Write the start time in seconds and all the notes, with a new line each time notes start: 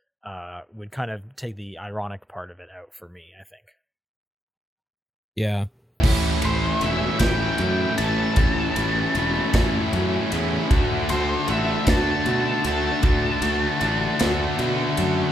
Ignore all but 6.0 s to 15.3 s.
6.03 A1 A2 E3 A3 C#4 E4 A4 E5 B5, kick, crash
6.42 A1 A3 C#4 E4 C5, ride
6.81 E1 E3 A3 C#4 E4 E5, ride
7.19 A1 A3 C#4 E4 G5, kick, snare, ride
7.23 A2 E3
7.58 F#2 E3 A3 C#4, ride
7.63 E4
7.98 A1 A3 C#4 E4 A5, ride
8.36 A1 A2 E3 A3 C#4 E4 F#5, kick, ride
8.75 A1 A3 C#4 E4, ride
9.15 E1 E3 A3 C#4 E4, ride
9.54 A1 A2 E3 A3 C#4 E4, kick, snare, ride
9.93 F#2 E3 A3 C#4 E4, ride
10.31 E2 A3 C#4 E4, ride
10.71 D2 D3 A3 D4 F#4 D5 A5, kick, ride
11.09 D2 A3 D4 F#4 C5, ride
11.48 A1 D3 A3 D4 F#4 E5, ride
11.86 D2 D3 A3 D4 F#4 A5, kick, snare, ride
12.24 B2 D3 A3 D4 F#4, ride
12.64 D2 A3 D4 F#4 A5, ride
13.02 D2 D3 A3 D4 F#4, kick, ride
13.42 D2 A3 D4 F#4, ride
13.80 A1 D3 A3 D4 F#4, ride
14.19 D2 D3 A3 D4 F#4, snare, ride
14.58 B2 D3 A3 D4 F#4, ride
14.97 F#2 A3 D4 F#4, ride